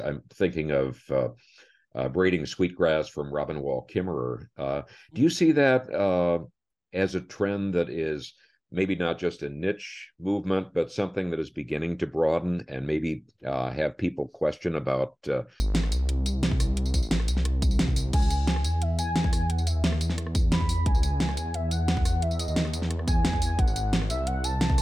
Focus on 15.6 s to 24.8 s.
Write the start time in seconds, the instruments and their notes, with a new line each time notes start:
Already playing: detuned saw bass G#1
15.75 snare, closed hi-hat
15.83 cross-stick
15.92 detuned saw bass C2, closed hi-hat, tambourine
16.09 closed hi-hat
16.26 closed hi-hat, tambourine
16.43 snare, closed hi-hat
16.51 kick
16.60 cross-stick, open hi-hat, tambourine
16.77 closed hi-hat
16.86 tambourine
16.94 kick, closed hi-hat, tambourine
17.03 detuned saw bass A1, tambourine
17.11 snare, closed hi-hat
17.20 cross-stick
17.28 detuned saw bass C2, closed hi-hat, tambourine
17.37 snare
17.45 cross-stick, closed hi-hat
17.62 kick, closed hi-hat, tambourine
17.71 tambourine
17.79 snare, closed hi-hat
17.88 kick
17.96 detuned saw bass C2, open hi-hat, tambourine
18.13 detuned saw bass C#2, soft synth lead G#5, kick, closed hi-hat, crash
18.22 tambourine
18.30 closed hi-hat, tambourine
18.47 soft synth lead G#5, snare, closed hi-hat
18.56 cross-stick
18.64 detuned saw bass E2, closed hi-hat, tambourine
18.82 soft synth lead E5, closed hi-hat
18.99 soft synth lead G#5, closed hi-hat, tambourine
19.16 snare, closed hi-hat
19.24 kick
19.33 cross-stick, open hi-hat, tambourine
19.50 soft synth lead F#5, closed hi-hat
19.58 tambourine
19.67 soft synth lead E5, closed hi-hat, tambourine
19.75 detuned saw bass D#2
19.84 snare, closed hi-hat
19.92 cross-stick
20.01 detuned saw bass E2, closed hi-hat, tambourine
20.10 snare
20.18 cross-stick, closed hi-hat
20.27 cross-stick
20.35 kick, closed hi-hat, tambourine
20.52 soft synth lead B5, snare, closed hi-hat
20.61 kick
20.69 open hi-hat, tambourine
20.86 detuned saw bass C#2, soft synth lead G#5, kick, closed hi-hat
20.95 tambourine
21.03 closed hi-hat, tambourine
21.20 soft synth lead G#5, snare, closed hi-hat
21.29 cross-stick
21.37 detuned saw bass E2, closed hi-hat, tambourine
21.54 soft synth lead E5, closed hi-hat
21.71 soft synth lead F#5, closed hi-hat, tambourine
21.88 snare, closed hi-hat
21.97 kick
22.05 cross-stick, open hi-hat, tambourine
22.22 soft synth lead E5, closed hi-hat
22.31 tambourine
22.39 soft synth lead D#5, closed hi-hat, tambourine
22.48 detuned saw bass D#2, tambourine
22.56 snare, closed hi-hat
22.65 cross-stick
22.73 detuned saw bass E2, closed hi-hat, tambourine
22.82 snare
22.91 cross-stick, closed hi-hat
22.99 cross-stick
23.08 soft synth lead G#5, kick, closed hi-hat, tambourine
23.24 soft synth lead G#5, snare, closed hi-hat
23.33 kick
23.42 open hi-hat, tambourine
23.59 detuned saw bass G#1, soft synth lead F#5, kick, closed hi-hat
23.67 tambourine
23.76 closed hi-hat, tambourine
23.93 snare, closed hi-hat
24.02 cross-stick
24.10 detuned saw bass C2, soft synth lead E5, closed hi-hat, tambourine
24.27 soft synth lead F#5, closed hi-hat
24.44 soft synth lead A5, closed hi-hat, tambourine
24.61 soft synth lead A5, snare, closed hi-hat
24.70 kick
24.78 cross-stick, open hi-hat, tambourine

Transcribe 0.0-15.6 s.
I'm thinking of uh, uh braiding sweetgrass from Robin Wall Kimmerer. Uh, do you see that uh, as a trend that is maybe not just a niche movement, but something that is beginning to broaden and maybe have people question about